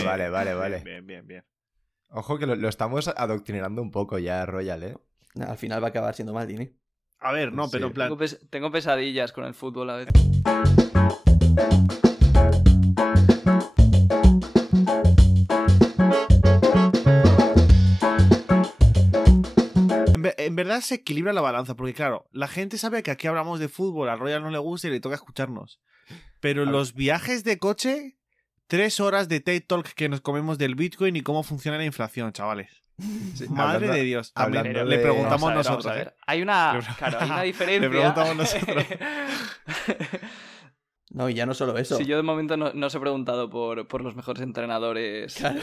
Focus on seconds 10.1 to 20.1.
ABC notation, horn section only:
X:1
M:4/4
L:1/16
Q:"Swing 16ths" 1/4=95
K:F#m
V:1 name="Horn section"
z16 | z16 | z6 [A,CGc] z [A,CGc] z [A,CGc] z [A,CGc]3 z | z16 |]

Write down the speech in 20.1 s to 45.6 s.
En, ve- en verdad se equilibra la balanza, porque claro, la gente sabe que aquí hablamos de fútbol, a Royal no le gusta y le toca escucharnos. Pero los viajes de coche, tres horas de TED Talk que nos comemos del Bitcoin y cómo funciona la inflación, chavales. Madre hablando- de Dios. Hablando le preguntamos ver, nosotros. a ver. ¿eh? Hay una, claro, hay una diferencia. Le preguntamos nosotros. No, y ya no solo eso. Si yo de momento no, no os he preguntado por, por los mejores entrenadores Claro.